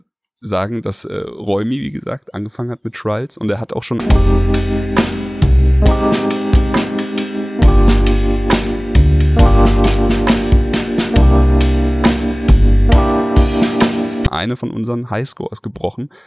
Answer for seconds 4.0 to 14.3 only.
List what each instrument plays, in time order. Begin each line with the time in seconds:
Already playing: tine electric piano A#3 D4 F4 G4
4.06 fingered electric bass F1, tine electric piano G#3 C4, kick, ride
4.12 tine electric piano D#4 G4
4.54 ride
4.97 snare, ride, darbuka tek
5.42 fingered electric bass C2, kick, ride
5.82 tine electric piano G#3 C4, kick
5.86 tine electric piano D#4, ride
5.91 tine electric piano G4
6.12 snare
6.30 ride
6.53 kick, ride
6.74 snare, darbuka tek
6.98 ride
7.17 ride
7.59 fingered electric bass G1, tine electric piano A#3 D4, kick, ride
7.65 tine electric piano F4 G4
7.88 snare
8.06 ride
8.50 snare, ride, darbuka tek
8.95 fingered electric bass D2, kick, ride
9.20 ride
9.37 fingered electric bass G1, tine electric piano A#3 D4, kick, ride
9.43 tine electric piano F4 G4
9.65 snare
9.84 snare, ride
10.09 snare
10.27 snare, ride, darbuka tek
10.52 kick
10.73 snare, ride
10.98 snare
11.14 fingered electric bass C2, tine electric piano A#3 D4, kick, ride
11.19 tine electric piano E4 G4
11.60 ride
12.04 snare, ride, darbuka tek
12.48 fingered electric bass G1, kick, ride
12.89 tine electric piano A#3 D4, kick, ride
12.95 tine electric piano E4 G4
13.36 kick, open hi-hat
13.62 snare
13.80 snare, ride, darbuka tek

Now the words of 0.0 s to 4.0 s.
sagen, dass äh, Räumi, wie gesagt, angefangen hat mit Trials und er hat auch schon